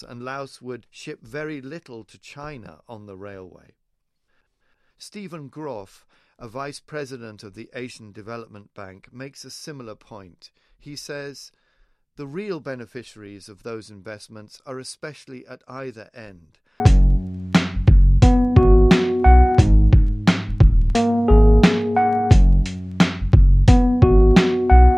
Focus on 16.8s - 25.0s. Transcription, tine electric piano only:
X:1
M:4/4
L:1/8
Q:"Swing 16ths" 1/4=88
K:F#mix
V:1 name="Tine electric piano"
F,,4 B, F2 f | G,,4 A, G2 f | F,,4 B, F2 f |]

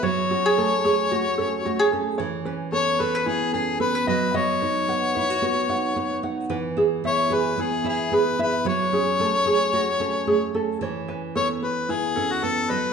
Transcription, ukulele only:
X:1
M:4/4
L:1/16
Q:"Swing 16ths" 1/4=111
K:Alyd
V:1 name="Ukulele"
c2 F G A2 G2 F2 A2 F G A2 | c2 B2 A2 A B E2 A2 A B d2 | d2 B2 f2 B2 F2 f2 B2 f2 | B2 G2 e2 G2 E2 e2 G2 e2 |
c2 G2 A2 G2 F2 A2 G2 A2 | c2 B2 A2 B2 E2 A2 B2 d2 |]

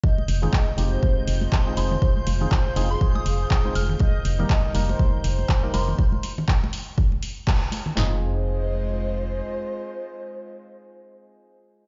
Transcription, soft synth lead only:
X:1
M:4/4
L:1/16
Q:"Swing 16ths" 1/4=121
K:Fm
V:1 name="Soft synth lead"
e2 z2 e2 z c2 z c4- c z | c2 z2 c2 z A2 z A4- A z | e2 z2 e2 z c2 z c4- c z | z16 |
c16- | c16 |]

